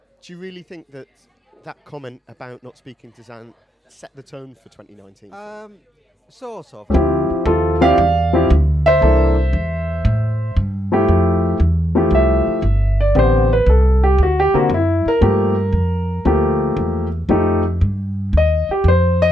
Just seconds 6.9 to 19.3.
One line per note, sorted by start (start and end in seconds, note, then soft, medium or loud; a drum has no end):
6.94 7.28 D2 medium
6.94 7.74 F3 medium
6.94 7.75 C4 soft
6.94 7.75 E4 medium
6.94 7.75 G4 medium
7.30 muted upright bass stroke soft
7.46 7.96 D#2 medium
7.46 7.80 F4 medium
7.46 7.79 A4 medium
7.81 7.96 F3 medium
7.81 7.96 C4 medium
7.81 7.96 E4 medium
7.81 7.97 G4 medium
7.81 8.47 D5 medium
7.81 8.46 F5 loud
7.98 8.48 E2 medium
8.33 8.48 F3 medium
8.33 8.48 C4 medium
8.33 8.48 E4 medium
8.33 8.49 G4 medium
8.50 9.00 D2 medium
8.86 10.54 C5 medium
8.86 10.53 E5 loud
9.01 9.52 C2 medium
9.01 9.33 E3 medium
9.01 9.33 A#3 soft
9.01 9.34 D4 medium
9.01 9.34 A4 medium
9.53 10.03 E2 medium
10.05 10.55 A2 medium
10.57 11.07 G2 medium
10.92 11.57 F3 medium
10.92 11.57 A3 medium
10.92 11.57 E4 medium
10.92 11.57 G4 medium
11.08 11.59 F2 medium
11.60 12.10 E2 medium
11.95 12.60 F3 medium
11.95 12.60 A3 medium
11.95 12.61 E4 medium
11.95 12.61 G4 medium
12.11 12.44 C2 medium
12.15 12.97 E5 medium
12.47 muted upright bass stroke soft
12.62 13.13 G1 medium
13.01 13.16 D5 medium
13.15 13.65 A1 medium
13.15 13.47 D3 medium
13.15 13.48 B3 medium
13.15 13.48 C4 soft
13.15 13.48 G4 medium
13.15 13.52 C5 medium
13.53 13.68 B4 medium
13.66 14.17 C2 medium
13.66 14.03 A4 medium
14.04 14.19 G4 medium
14.18 14.52 D2 medium
14.23 14.38 F#4 medium
14.40 14.55 G4 medium
14.54 14.69 D3 medium
14.54 14.69 A#3 medium
14.54 14.69 C4 medium
14.54 14.69 F#4 medium
14.54 muted upright bass stroke soft
14.70 15.03 F#2 medium
14.74 15.07 E4 medium
15.06 16.23 A#4 medium
15.06 muted upright bass stroke soft
15.21 15.72 G2 medium
15.21 15.54 F3 medium
15.21 15.54 A3 soft
15.21 15.54 A#3 soft
15.21 15.55 G4 medium
15.73 16.24 F2 medium
16.25 16.76 D2 medium
16.25 17.06 F3 medium
16.25 17.06 A3 soft
16.25 17.06 A#3 medium
16.25 17.07 G4 medium
16.77 17.27 E2 medium
17.29 17.79 F2 medium
17.29 17.62 F3 medium
17.29 17.62 A3 medium
17.29 17.62 D#4 medium
17.29 17.62 G4 medium
17.81 18.32 G2 medium
18.33 18.66 D#2 medium
18.37 18.70 D#5 medium
18.69 18.86 G4 medium
18.69 muted upright bass stroke soft
18.84 19.31 F2 medium
18.88 19.21 C5 medium
19.22 19.31 D#5 loud